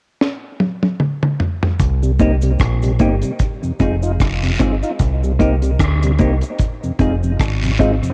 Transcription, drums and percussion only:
0.21 snare medium
0.60 high tom medium
0.83 high tom medium
1.00 mid tom medium
1.23 mid tom medium
1.40 floor tom medium
1.63 floor tom loud
1.80 kick loud
1.80 closed hi-hat medium
1.80 cabasa medium
2.03 cabasa medium
2.19 kick medium
2.19 closed hi-hat medium
2.19 cabasa medium
2.42 closed hi-hat soft
2.42 cabasa medium
2.59 kick loud
2.59 cross-stick loud
2.59 closed hi-hat medium
2.59 cabasa medium
2.82 closed hi-hat medium
2.82 cabasa medium
2.99 kick medium
2.99 closed hi-hat medium
2.99 cabasa medium
3.22 closed hi-hat soft
3.22 cabasa medium
3.39 kick loud
3.39 closed hi-hat medium
3.39 cabasa medium
3.63 cabasa soft
3.79 kick medium
3.79 closed hi-hat medium
3.79 cabasa soft
4.02 cabasa medium
4.20 kick loud
4.20 cross-stick medium
4.20 closed hi-hat medium
4.20 cabasa medium
4.20 long guiro medium
4.42 closed hi-hat medium
4.42 cabasa medium
4.60 kick medium
4.60 closed hi-hat medium
4.60 cabasa medium
4.83 closed hi-hat soft
4.83 cabasa medium
4.99 kick loud
4.99 closed hi-hat medium
4.99 cabasa medium
5.24 cabasa medium
5.40 kick medium
5.40 closed hi-hat medium
5.40 cabasa medium
5.62 closed hi-hat soft
5.62 cabasa medium
5.79 kick loud
5.79 cross-stick loud
5.79 closed hi-hat medium
5.79 cabasa medium
6.03 closed hi-hat medium
6.03 cabasa medium
6.19 kick medium
6.19 closed hi-hat medium
6.19 cabasa medium
6.41 closed hi-hat soft
6.41 cabasa medium
6.59 kick medium
6.59 closed hi-hat medium
6.59 cabasa medium
6.84 cabasa soft
6.99 kick loud
6.99 closed hi-hat medium
6.99 cabasa soft
7.23 cabasa medium
7.40 kick loud
7.40 cross-stick loud
7.40 closed hi-hat medium
7.40 cabasa medium
7.40 long guiro medium
7.63 closed hi-hat medium
7.63 cabasa medium
7.80 kick medium
7.80 closed hi-hat medium
7.80 cabasa medium
8.03 closed hi-hat soft
8.03 cabasa medium

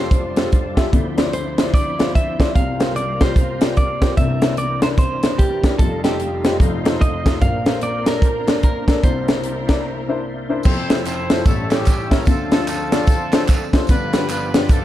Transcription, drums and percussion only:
0.11 kick loud
0.11 closed hi-hat medium
0.36 snare loud
0.36 closed hi-hat medium
0.52 kick medium
0.52 closed hi-hat medium
0.77 kick medium
0.77 snare loud
0.77 closed hi-hat medium
0.93 kick loud
0.93 closed hi-hat medium
1.18 snare loud
1.18 closed hi-hat medium
1.33 closed hi-hat medium
1.58 snare loud
1.58 closed hi-hat medium
1.74 kick loud
1.74 closed hi-hat medium
1.99 snare loud
1.99 closed hi-hat medium
2.15 kick medium
2.15 closed hi-hat medium
2.40 kick medium
2.40 snare loud
2.40 closed hi-hat medium
2.56 kick loud
2.56 closed hi-hat medium
2.80 snare loud
2.80 closed hi-hat medium
2.96 closed hi-hat medium
3.21 kick medium
3.21 snare loud
3.21 closed hi-hat medium
3.36 kick loud
3.36 closed hi-hat medium
3.61 snare loud
3.61 closed hi-hat medium
3.77 kick medium
3.77 closed hi-hat medium
4.02 kick medium
4.02 snare loud
4.02 closed hi-hat medium
4.17 kick loud
4.17 closed hi-hat medium
4.42 snare loud
4.42 closed hi-hat medium
4.57 closed hi-hat medium
4.82 snare loud
4.82 closed hi-hat medium
4.98 kick loud
4.98 closed hi-hat medium
5.23 snare loud
5.23 closed hi-hat medium
5.39 kick medium
5.39 closed hi-hat medium
5.64 kick medium
5.64 snare loud
5.64 closed hi-hat medium
5.79 kick loud
5.79 closed hi-hat medium
6.04 snare loud
6.04 closed hi-hat medium
6.20 closed hi-hat medium
6.45 snare loud
6.45 closed hi-hat medium
6.60 kick loud
6.60 closed hi-hat medium
6.85 snare loud
6.85 closed hi-hat medium
7.02 kick medium
7.02 closed hi-hat medium
7.26 kick medium
7.26 snare loud
7.26 closed hi-hat medium
7.42 kick loud
7.42 closed hi-hat medium
7.66 snare loud
7.66 closed hi-hat medium
7.81 closed hi-hat medium
8.06 snare loud
8.06 closed hi-hat medium
8.22 kick loud
8.22 closed hi-hat medium
8.48 snare loud
8.48 closed hi-hat medium
8.63 kick medium
8.63 closed hi-hat medium
8.88 kick medium
8.88 snare loud
8.88 closed hi-hat medium
9.04 kick loud
9.04 closed hi-hat medium
9.28 snare loud
9.28 closed hi-hat medium
9.44 closed hi-hat medium
9.69 kick medium
9.69 snare loud
9.69 closed hi-hat medium
10.63 kick loud
10.63 crash medium
10.63 tambourine medium
10.90 snare loud
10.90 closed hi-hat medium
10.90 tambourine medium
11.06 clap medium
11.06 closed hi-hat medium
11.06 tambourine medium
11.30 snare loud
11.30 closed hi-hat medium
11.30 tambourine medium
11.45 kick loud
11.45 closed hi-hat medium
11.45 tambourine medium
11.71 snare loud
11.71 clap medium
11.71 closed hi-hat medium
11.71 tambourine medium
11.86 kick medium
11.86 clap medium
11.86 closed hi-hat medium
11.86 tambourine medium
12.11 kick medium
12.11 snare loud
12.11 closed hi-hat medium
12.11 tambourine soft
12.25 kick loud
12.25 closed hi-hat medium
12.25 tambourine medium
12.52 snare loud
12.52 closed hi-hat medium
12.52 tambourine medium
12.67 clap medium
12.67 closed hi-hat medium
12.67 tambourine medium
12.92 snare loud
12.92 closed hi-hat medium
12.92 tambourine medium
13.07 kick loud
13.07 closed hi-hat medium
13.07 tambourine medium
13.32 snare loud
13.32 clap medium
13.32 closed hi-hat medium
13.32 tambourine medium
13.48 kick medium
13.48 clap loud
13.48 closed hi-hat medium
13.48 tambourine loud
13.73 kick medium
13.73 snare loud
13.73 closed hi-hat medium
13.73 tambourine medium
13.87 kick loud
13.87 closed hi-hat medium
13.87 tambourine medium
14.13 snare loud
14.13 closed hi-hat medium
14.13 tambourine medium
14.29 clap medium
14.29 closed hi-hat medium
14.29 tambourine medium
14.54 snare loud
14.54 closed hi-hat medium
14.54 tambourine medium
14.69 kick loud
14.69 closed hi-hat medium
14.69 tambourine medium

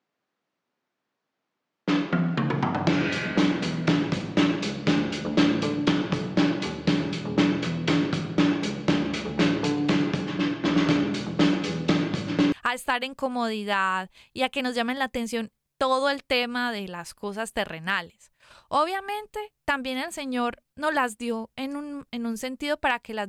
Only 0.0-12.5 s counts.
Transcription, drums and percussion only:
1.88 snare medium
2.13 high tom medium
2.37 mid tom medium
2.50 mid tom medium
2.63 floor tom loud
2.75 floor tom medium
2.87 kick loud
2.87 snare loud
2.87 crash medium
3.12 closed hi-hat medium
3.37 snare loud
3.37 closed hi-hat medium
3.62 closed hi-hat medium
3.87 kick medium
3.87 snare loud
3.87 closed hi-hat medium
4.12 kick medium
4.12 closed hi-hat medium
4.37 snare loud
4.37 closed hi-hat medium
4.62 closed hi-hat medium
4.87 kick loud
4.87 snare loud
4.87 closed hi-hat medium
5.12 closed hi-hat medium
5.37 snare loud
5.37 closed hi-hat medium
5.62 closed hi-hat medium
5.87 kick medium
5.87 snare loud
5.87 closed hi-hat medium
6.12 kick medium
6.12 closed hi-hat medium
6.37 snare loud
6.37 closed hi-hat medium
6.62 closed hi-hat medium
6.87 kick loud
6.87 snare loud
6.87 closed hi-hat medium
7.13 closed hi-hat medium
7.38 snare loud
7.38 closed hi-hat medium
7.62 closed hi-hat medium
7.87 kick medium
7.87 snare loud
7.87 closed hi-hat medium
8.13 kick medium
8.13 closed hi-hat medium
8.38 snare loud
8.38 closed hi-hat medium
8.63 closed hi-hat medium
8.88 kick loud
8.88 snare loud
8.88 closed hi-hat medium
9.13 closed hi-hat medium
9.39 snare loud
9.39 closed hi-hat medium
9.64 closed hi-hat medium
9.89 kick medium
9.89 snare loud
9.89 closed hi-hat medium
10.14 kick medium
10.14 closed hi-hat medium
10.27 snare soft
10.39 snare soft
10.64 snare medium
10.76 snare medium
10.89 kick loud
10.89 snare loud
10.89 closed hi-hat medium
11.14 closed hi-hat medium
11.39 snare loud
11.39 closed hi-hat medium
11.64 closed hi-hat medium
11.88 kick medium
11.88 snare loud
11.88 closed hi-hat medium
12.14 kick medium
12.14 closed hi-hat medium
12.27 snare soft
12.39 snare loud
12.39 closed hi-hat medium

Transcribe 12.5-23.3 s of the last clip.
a estar en comodidad y a que nos llamen la atención todo el tema de las cosas terrenales. Obviamente, también el Señor nos las dio en un, en un sentido para que las